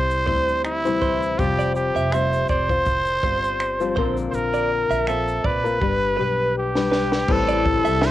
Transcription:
Already playing: C2 G3 C4 E4 C5
0.11 shaker
0.27 D2 G3 C4 E4 C5, kick
0.49 shaker
0.64 E4, finger snap, shaker
0.85 C3 E3 G3 C4 E4 C5, shaker
1.02 C5, kick, shaker
1.22 shaker
1.38 F1 F3 G3 C4 F4 G4 C5, kick, shaker
1.59 D5, shaker
1.75 G4, shaker
1.95 F1 E5, shaker
2.12 G3 C4 F4 C5 E5, finger snap, shaker
2.33 shaker
2.48 F1 C5 D5, kick, shaker
2.69 C4 F4 C5, kick, shaker
2.86 kick, shaker
3.05 shaker
3.23 G1 G3 C4 F4 C5, kick
3.44 shaker
3.60 finger snap, shaker
3.80 F3 G3 C4 F4 C5, shaker
3.96 A#1 A#2 D3 A#3 C4 F4 A#4 C5, kick
4.17 shaker
4.30 A#1 C5, shaker
4.35 A#4
4.54 D5, shaker
4.90 A#1 E5, shaker
5.07 A#3 C4 F4 A4 E5, finger snap, shaker
5.28 shaker
5.44 A#1 B4 D5, kick
5.64 A#3 C4 F4 A#4, shaker
5.81 G1 G3 D4 G4 B4, kick
6.17 B1 G3 D4 G4 B4
6.58 G4
6.75 G3 D4 G4 B4, snare
6.91 B4, snare
7.12 snare
7.28 A1 A2 E3 G3 C4 E4 A4, kick, crash
7.48 D5, shaker
7.66 kick
7.85 C2 G3 C4 E4 A4 E5, shaker
8.01 E5, snare, shaker
8.06 C5

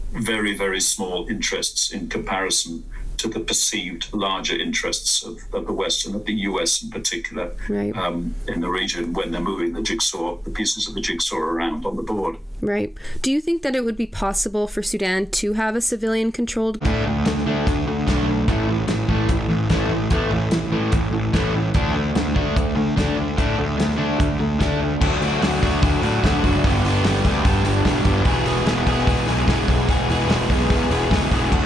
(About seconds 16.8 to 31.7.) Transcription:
16.85 A2 D3 A3 D4, kick, closed hi-hat
17.05 D2 D3 A3
17.25 D2 D3 A3, snare, closed hi-hat
17.38 snare
17.46 D2 D3 A3 D4
17.67 D2 D3 A3, kick, closed hi-hat
17.86 D2 D3 A3
18.07 B1 D3 A3 D4, kick, snare, closed hi-hat
18.28 D3 A3
18.48 A1 A2 E3 A3, kick, closed hi-hat
18.68 A2 E3
18.87 A1 A2 E3, snare, closed hi-hat
19.08 A1 A2 E3 A3, kick
19.29 A1 A2 E3, kick, closed hi-hat
19.49 A1 A2 E3
19.70 A1 A2 E3 A3, kick, snare, closed hi-hat
19.89 A1 A2 E3
20.10 E2 A2 E3 A3, kick, closed hi-hat
20.30 A1 A2 E3
20.50 A1 A2 E3, snare, closed hi-hat
20.71 A1 A2 E3 A3
20.92 A1 A2 E3, kick, closed hi-hat
21.11 A1 A2 E3
21.33 A1 A2 E3 A3, kick, snare, closed hi-hat
21.54 A2 E3
21.74 D2 D3 A3 D4, kick, closed hi-hat
21.95 D3 A3
22.15 D2 D3 A3, snare, closed hi-hat
22.35 D2 D3 A3 D4, kick
22.56 D2 D3 A3, kick, closed hi-hat
22.76 D2 D3 A3
22.96 D2 D3 A3 D4, kick, snare, closed hi-hat
23.17 D2 D3 A3
23.37 A2 D3 A3 D4, kick, closed hi-hat
23.57 D2 D3 A3
23.77 D2 D3 A3, snare, closed hi-hat
23.90 snare
23.97 D2 D3 A3 D4
24.19 D2 D3 A3, kick, closed hi-hat
24.39 D2 D3 A3
24.59 D2 D3 A3 D4, kick, snare, closed hi-hat
24.81 D3 A3
25.01 D2 D3 F#3 A3 D4 F#4, kick, crash
25.21 D2 D3 F#3 A3 D4 F#4, open hi-hat
25.40 D2 D3 F#3 A3 D4 F#4, snare, open hi-hat
25.61 D2 D3 F#3 A3 D4 F#4, kick, open hi-hat
25.82 D2 D3 F#3 A3 D4 F#4, kick, open hi-hat
26.02 A2 D3 F#3 A3 D4 F#4, open hi-hat
26.23 D2 D3 F#3 A3 D4 F#4, kick, snare, open hi-hat
26.43 F#1 D3 F#3 A3 D4 F#4, kick, open hi-hat
26.64 G1 G2 D3 G3 B3 D4 G4, kick, open hi-hat
26.83 G1 G2 D3 G3 B3 D4, open hi-hat
26.88 G4
27.03 G1 G2 D3 G3 B3 D4, snare, open hi-hat
27.07 G4
27.16 snare
27.24 D2 G2 D3 G3 B3 D4 G4, kick, open hi-hat
27.44 G2 D3 G3 B3 D4 G4, kick, open hi-hat
27.63 G1 G2 D3 G3 B3 D4 G4, open hi-hat
27.84 E1 G2 D3 G3 B3 D4 G4, kick, snare, open hi-hat
28.04 G1 G2 D3 G3 B3 D4 G4, kick, open hi-hat
28.25 E1 E2 B2 E3 G#3 B3 G#4, kick, open hi-hat
28.45 E1 E2 B2 E3 G#3 B3 G#4, open hi-hat
28.65 E1 E2 B2 E3 G#3 B3 G#4, snare, open hi-hat
28.77 snare
28.85 E1 E2 B2 E3 G#3 B3 G#4, kick, open hi-hat
28.98 snare
29.06 E1 E2 B2 E3 G#3 B3 G#4, kick, open hi-hat
29.25 B1 E2 B2 E3 G#3 B3 G#4, open hi-hat
29.47 E1 E2 B2 E3 G#3 B3 G#4, kick, snare, open hi-hat
29.68 B1 E2 B2 E3 G#3 B3 G#4, kick, open hi-hat
29.88 E1 E2 B2 E3 G#3 B3 G#4, kick, open hi-hat
30.09 E1 E2 B2 E3 G#3 B3 G#4, open hi-hat
30.28 E1 E2 B2 E3 G#3 B3, snare, open hi-hat
30.32 G#4
30.41 snare
30.50 B1 E2 B2 E3 G#3 B3 G#4, kick, open hi-hat
30.70 E2 B2 E3 G#3 B3 G#4, kick, open hi-hat
30.89 E1 E2 B2 E3 G#3 B3 G#4, open hi-hat
31.09 D2 E2 B2 E3 G#3 B3 G#4, kick, snare, open hi-hat
31.30 E1 E2 B2 E3 G#3 B3 G#4, kick, open hi-hat
31.50 D2 D3 A3 D4 F#4, kick, crash

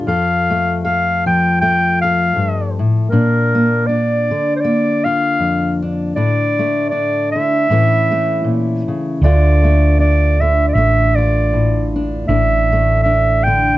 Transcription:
Already playing: F4
0.07 F2 A4 F5
0.50 A3
0.85 A4 F5
1.26 F3 G5
1.61 A3 G5
2.02 A4 F5
2.36 G2
2.79 A2
3.10 A#2 D4 A#4
3.55 A#3
3.86 D4 D5
4.31 D3
4.56 C5
4.61 A#3 D5
5.04 F4 F5
5.39 F2
5.82 D4
6.16 A2 D4 D5
6.59 A3
6.90 D4 D5
7.32 D3 E5
7.70 A2 E3 A3 C#4 E4
8.12 A3
8.44 A#2
8.88 C#3
9.22 D2 D3 A3 D4 D5
9.26 F4
9.64 A3
9.99 D4 D5
10.41 D3 E5
10.68 D5
10.74 A1 A3 E5
11.15 F4 D5
11.53 A2
11.96 D4
12.28 A1 A2 D4 E5
12.72 A3
13.03 D4 E5
13.44 D3 G5

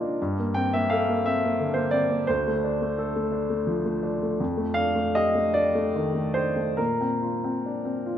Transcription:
Already playing: C3 A#3 D4 D#4 F4 C5 D#5 A#5 D6 F6
0.03 D4
0.22 G2
0.39 A#3
0.54 C4 G5
0.73 A#3 E5
0.90 A4 F5
1.08 A#3
1.26 C4 E5
1.44 A#3
1.60 D3
1.74 A#3 C5
1.91 C4 D5
2.10 A#3
2.27 D2 C5
2.48 A3
2.64 D4
2.82 A3
2.98 A4
3.16 A3
3.32 D4
3.50 A3
3.67 F3
3.86 A3
4.03 D4
4.23 A3
4.40 F2
4.57 A3
4.74 D4 F5
4.95 A3
5.15 G4 D#5
5.35 A3
5.54 D4 D5
5.75 A3
5.95 D#3
6.14 A3
6.34 D4 C5
6.56 A3
6.77 A#2 A#4
7.01 C4
7.22 F4
7.44 C4
7.66 D4
7.85 C4
8.06 F4

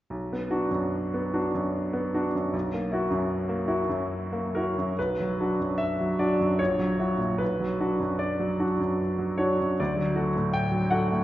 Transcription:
0.10 B1
0.33 B3
0.51 D4 F#4
0.71 F#2
1.14 B3
1.34 D4 F#4
1.54 F#2
1.93 B3
2.14 D4 F#4
2.35 F#2
2.53 B1
2.74 A#3
2.92 E4 F#4
3.10 F#2
3.49 A#3
3.68 E4 F#4
3.89 F#2
4.33 A#3
4.55 E4 F#4 A#4
4.78 F#2
4.99 B1 B4
5.20 F#3
5.40 D4 F#4
5.60 F#2
5.78 E5
6.01 F#3
6.19 D4 F#4 D5
6.40 F#2
6.59 A#1 C#5
6.79 F#3
6.99 E4 F#4
7.18 A#2
7.38 B1 B4
7.60 F#3
7.80 D4 F#4
8.00 F#2
8.19 D5
8.39 F#3
8.60 D4 F#4
8.79 F#2
9.18 F#3
9.38 D4 F#4 C#5
9.61 F#2
9.80 D2 D5
9.97 F#3
10.16 A3 F#4
10.36 A2
10.54 G5
10.72 F#3
10.90 A3 F#4 F#5
11.12 A2

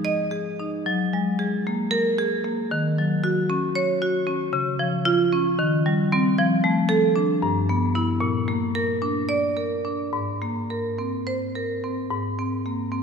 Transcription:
Already playing: F3 D#4
0.05 D#5
0.31 G#4
0.59 D#4
0.86 F#3
1.13 G#3
1.39 G#4
1.67 A#3
1.91 A#4
2.19 G#4
2.44 A#3
2.71 D#3
2.98 F#3
3.24 F#4
3.50 C#4
3.75 C#5
4.02 F#4
4.27 C#4
4.53 C#3
4.79 F3
5.05 F4
5.32 C#4
5.59 D#3
5.86 G3
6.12 G3 C4
6.38 F3
6.64 A3
6.89 A4
7.16 D4
7.42 G2
7.69 B3
7.95 B3 E4
8.20 A#2
8.48 A#3
8.75 A#4
9.02 D4
9.29 D5
9.57 A#4
9.85 D4
10.13 G#2
10.42 A#3
10.70 A#4
10.99 C4
11.27 C5
11.55 A#4
11.84 C4
12.10 G#2
12.39 C4
12.66 A#3
12.92 C4

